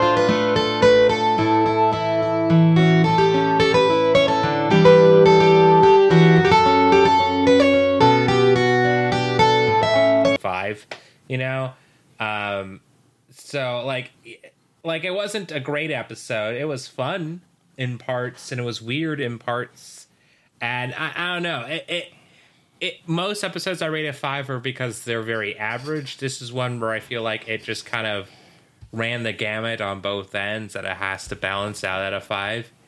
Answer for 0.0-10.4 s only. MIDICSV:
0, 0, Header, 1, 2, 480
1, 0, Start_track
1, 0, Tempo, 552995
1, 1200, Time_signature, 3, 2, 24, 8
1, 8993, End_track
2, 0, Start_track
2, 0, Title_t, "Twelve-string acoustic guitar"
2, 0, Program_c, 0, 25
2, 0, Note_on_c, 0, 45, 66
2, 0, Note_on_c, 0, 57, 48
2, 0, Note_on_c, 0, 62, 47
2, 0, Note_on_c, 0, 72, 101
2, 19, Note_on_c, 0, 65, 54
2, 136, Note_off_c, 0, 72, 0
2, 145, Note_on_c, 0, 71, 108
2, 241, Note_off_c, 0, 65, 0
2, 245, Note_off_c, 0, 57, 0
2, 248, Note_on_c, 0, 57, 64
2, 254, Note_on_c, 0, 65, 51
2, 482, Note_off_c, 0, 71, 0
2, 486, Note_on_c, 0, 69, 91
2, 709, Note_off_c, 0, 45, 0
2, 712, Note_off_c, 0, 69, 0
2, 712, Note_on_c, 0, 45, 68
2, 715, Note_on_c, 0, 71, 93
2, 946, Note_off_c, 0, 71, 0
2, 950, Note_on_c, 0, 69, 75
2, 1174, Note_off_c, 0, 65, 0
2, 1180, Note_off_c, 0, 62, 0
2, 1194, Note_off_c, 0, 45, 0
2, 1197, Note_on_c, 0, 45, 72
2, 1203, Note_on_c, 0, 64, 52
2, 1429, Note_off_c, 0, 64, 0
2, 1439, Note_on_c, 0, 64, 50
2, 1668, Note_off_c, 0, 57, 0
2, 1669, Note_off_c, 0, 64, 0
2, 1672, Note_on_c, 0, 52, 68
2, 1679, Note_on_c, 0, 64, 47
2, 1922, Note_off_c, 0, 64, 0
2, 1932, Note_on_c, 0, 64, 46
2, 2157, Note_off_c, 0, 52, 0
2, 2168, Note_on_c, 0, 52, 62
2, 2394, Note_off_c, 0, 69, 0
2, 2397, Note_on_c, 0, 66, 72
2, 2422, Note_on_c, 0, 61, 44
2, 2621, Note_off_c, 0, 45, 0
2, 2623, Note_off_c, 0, 52, 0
2, 2627, Note_off_c, 0, 64, 0
2, 2629, Note_off_c, 0, 61, 0
2, 2636, Note_off_c, 0, 66, 0
2, 2639, Note_on_c, 0, 69, 83
2, 2654, Note_on_c, 0, 45, 60
2, 2762, Note_on_c, 0, 67, 78
2, 2900, Note_on_c, 0, 61, 43
2, 3112, Note_off_c, 0, 69, 0
2, 3123, Note_on_c, 0, 69, 90
2, 3244, Note_off_c, 0, 69, 0
2, 3247, Note_on_c, 0, 71, 92
2, 3369, Note_off_c, 0, 67, 0
2, 3385, Note_on_c, 0, 64, 47
2, 3598, Note_off_c, 0, 71, 0
2, 3601, Note_on_c, 0, 73, 98
2, 3613, Note_on_c, 0, 49, 54
2, 3712, Note_off_c, 0, 73, 0
2, 3715, Note_on_c, 0, 69, 84
2, 3844, Note_off_c, 0, 49, 0
2, 3847, Note_on_c, 0, 50, 64
2, 4063, Note_off_c, 0, 45, 0
2, 4066, Note_off_c, 0, 61, 0
2, 4067, Note_off_c, 0, 64, 0
2, 4080, Note_off_c, 0, 50, 0
2, 4082, Note_off_c, 0, 69, 0
2, 4084, Note_on_c, 0, 52, 67
2, 4088, Note_on_c, 0, 55, 44
2, 4091, Note_on_c, 0, 67, 73
2, 4099, Note_on_c, 0, 62, 41
2, 4211, Note_on_c, 0, 71, 80
2, 4321, Note_off_c, 0, 62, 0
2, 4331, Note_on_c, 0, 62, 50
2, 4560, Note_off_c, 0, 71, 0
2, 4563, Note_on_c, 0, 69, 89
2, 4679, Note_off_c, 0, 67, 0
2, 4690, Note_on_c, 0, 67, 80
2, 4806, Note_off_c, 0, 62, 0
2, 4817, Note_on_c, 0, 62, 50
2, 5045, Note_off_c, 0, 52, 0
2, 5049, Note_off_c, 0, 67, 0
2, 5055, Note_on_c, 0, 50, 59
2, 5063, Note_on_c, 0, 67, 79
2, 5165, Note_off_c, 0, 69, 0
2, 5287, Note_off_c, 0, 55, 0
2, 5291, Note_off_c, 0, 50, 0
2, 5297, Note_on_c, 0, 52, 62
2, 5302, Note_on_c, 0, 66, 78
2, 5501, Note_off_c, 0, 62, 0
2, 5522, Note_on_c, 0, 42, 65
2, 5531, Note_off_c, 0, 52, 0
2, 5531, Note_off_c, 0, 67, 0
2, 5596, Note_on_c, 0, 67, 69
2, 5650, Note_off_c, 0, 67, 0
2, 5652, Note_off_c, 0, 66, 0
2, 5655, Note_on_c, 0, 69, 84
2, 5779, Note_on_c, 0, 61, 47
2, 6008, Note_on_c, 0, 67, 92
2, 6113, Note_off_c, 0, 69, 0
2, 6122, Note_off_c, 0, 67, 0
2, 6123, Note_on_c, 0, 69, 96
2, 6240, Note_off_c, 0, 61, 0
2, 6250, Note_on_c, 0, 61, 47
2, 6477, Note_off_c, 0, 69, 0
2, 6482, Note_on_c, 0, 71, 105
2, 6596, Note_off_c, 0, 71, 0
2, 6596, Note_on_c, 0, 73, 88
2, 6706, Note_off_c, 0, 61, 0
2, 6716, Note_on_c, 0, 61, 52
2, 6926, Note_off_c, 0, 61, 0
2, 6946, Note_off_c, 0, 73, 0
2, 6949, Note_on_c, 0, 69, 84
2, 6952, Note_off_c, 0, 42, 0
2, 6953, Note_on_c, 0, 47, 68
2, 7186, Note_off_c, 0, 69, 0
2, 7189, Note_on_c, 0, 67, 92
2, 7423, Note_off_c, 0, 67, 0
2, 7427, Note_on_c, 0, 66, 94
2, 7679, Note_on_c, 0, 62, 47
2, 7912, Note_off_c, 0, 66, 0
2, 7915, Note_on_c, 0, 67, 103
2, 8149, Note_off_c, 0, 67, 0
2, 8152, Note_on_c, 0, 69, 96
2, 8376, Note_off_c, 0, 62, 0
2, 8394, Note_on_c, 0, 45, 63
2, 8402, Note_off_c, 0, 47, 0
2, 8527, Note_off_c, 0, 69, 0
2, 8531, Note_on_c, 0, 76, 95
2, 8642, Note_on_c, 0, 61, 42
2, 8892, Note_off_c, 0, 76, 0
2, 8896, Note_on_c, 0, 73, 105
2, 8993, Note_off_c, 0, 45, 0
2, 8993, Note_off_c, 0, 61, 0
2, 8993, Note_off_c, 0, 73, 0
2, 8993, End_track
0, 0, End_of_file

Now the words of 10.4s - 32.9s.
five. You know, um, so like like it wasn't a great episode. It was fun in parts, and it was weird in parts, and I, I don't know it. it it, most episodes I rate a five are because they're very average. This is one where I feel like it just kind of ran the gamut on both ends that it has to balance out at a five.